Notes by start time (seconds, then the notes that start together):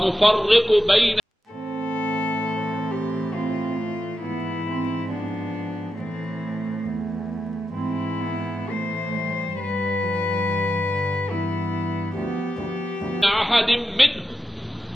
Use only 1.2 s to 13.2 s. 1.50 A2 E3 C4 A4
2.44 C4
2.91 G4
3.33 C4 F4
3.77 A3
4.21 G#2 E3 B3 E4
4.67 C4
5.10 F3 B3 D4
5.97 A2 E3 A3 C4
6.84 E2 E3
7.73 G#2 E3 C4 E4
8.20 B3
8.69 A2 E3 A3 C5
9.15 G3
9.59 G2 G3 B4
10.02 F3
10.46 E3
10.89 D3
11.30 E3 B3 E4
12.15 D2 F3 B3 G4
12.57 D2 F3 B3
13.01 D2 F3 B3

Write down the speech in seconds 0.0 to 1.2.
نفرق بین